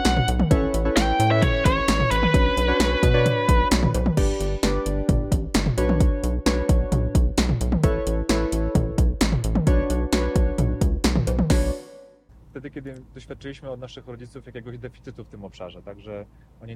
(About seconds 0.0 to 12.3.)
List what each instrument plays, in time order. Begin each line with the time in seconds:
Already playing: synth keys C#4 D4 F#4 B4 C#5, lead electric guitar F#5
0.05 analog synth bass B1, snare, closed hi-hat
0.16 mid tom
0.28 analog synth bass B1, closed hi-hat
0.40 mid tom
0.51 analog synth bass A1, synth keys C#4 E4 A4 B4 C#5, kick, closed hi-hat
0.74 analog synth bass A1, closed hi-hat
0.85 synth keys C#4 E4 A4 B4 C#5
0.97 analog synth bass A1, lead electric guitar G5, snare, closed hi-hat
1.20 analog synth bass A2, closed hi-hat
1.31 synth keys C#4 E4 A4 B4 C#5, lead electric guitar E5
1.42 lead electric guitar C#5, kick, closed hi-hat, mid tom
1.65 analog synth bass A1, lead electric guitar C#5, kick, closed hi-hat, cowbell
1.88 analog synth bass A1, snare, closed hi-hat
2.00 mid tom
2.11 analog synth bass A1, lead electric guitar B4, closed hi-hat
2.23 mid tom
2.34 analog synth bass B1, synth keys C#4 D4 F#4 B4 C#5, kick, closed hi-hat
2.57 analog synth bass B1, closed hi-hat
2.68 synth keys C#4 D4 F#4 B4 C#5
2.80 analog synth bass B1, snare, closed hi-hat
3.03 analog synth bass B2, kick, closed hi-hat
3.14 synth keys D4 F#4 B4 C#5 D5
3.26 closed hi-hat, mid tom
3.49 analog synth bass B1, kick, closed hi-hat
3.71 analog synth bass B1, snare, closed hi-hat
3.83 mid tom
3.94 analog synth bass B1, closed hi-hat, cowbell
4.06 mid tom
4.17 analog synth bass G1, synth keys D4 G4 B4 D5, kick, closed hi-hat, crash
4.40 analog synth bass G1, closed hi-hat
4.63 analog synth bass G1, synth keys D4 G4 B4 D5, snare, closed hi-hat
4.86 analog synth bass G1, closed hi-hat
5.09 analog synth bass G1, kick, closed hi-hat, mid tom
5.32 analog synth bass A1, kick, closed hi-hat
5.54 analog synth bass G1, snare, closed hi-hat
5.66 mid tom
5.77 analog synth bass B1, synth keys D4 F#4 B4 C#5, closed hi-hat
5.89 mid tom
6.00 kick, closed hi-hat
6.23 analog synth bass B1, closed hi-hat
6.46 analog synth bass B1, synth keys D4 F#4 B4 C#5, snare, closed hi-hat
6.69 analog synth bass B1, kick, closed hi-hat
6.92 analog synth bass B1, closed hi-hat, mid tom
7.15 analog synth bass B1, kick, closed hi-hat
7.38 analog synth bass B1, snare, closed hi-hat
7.49 mid tom
7.61 analog synth bass B1, closed hi-hat
7.72 mid tom
7.83 analog synth bass A1, synth keys E4 A4 B4 C#5, kick, closed hi-hat
8.06 analog synth bass A1, closed hi-hat
8.29 analog synth bass A1, synth keys E4 A4 B4 C#5, snare, closed hi-hat
8.52 analog synth bass A1, closed hi-hat
8.75 analog synth bass A1, kick, closed hi-hat, mid tom
8.98 analog synth bass B1, kick, closed hi-hat
9.21 analog synth bass A1, snare, closed hi-hat
9.32 mid tom
9.44 analog synth bass A1, closed hi-hat
9.55 mid tom
9.67 analog synth bass B1, synth keys D4 F#4 B4 C#5, kick, closed hi-hat
9.90 analog synth bass B1, closed hi-hat
10.13 analog synth bass B1, synth keys D4 F#4 B4 C#5, snare, closed hi-hat
10.36 analog synth bass B1, kick, closed hi-hat
10.58 analog synth bass B1, closed hi-hat, mid tom
10.81 analog synth bass C#2, kick, closed hi-hat
11.04 analog synth bass B1, snare, closed hi-hat
11.16 mid tom
11.27 analog synth bass B1, closed hi-hat, cowbell
11.39 mid tom
11.50 analog synth bass B1, synth keys D4 F#4 B4 C#5, kick, snare, open hi-hat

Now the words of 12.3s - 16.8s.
wtedy, kiedy doświadczyliśmy od naszych rodziców jakiegoś deficytu w tym obszarze, także oni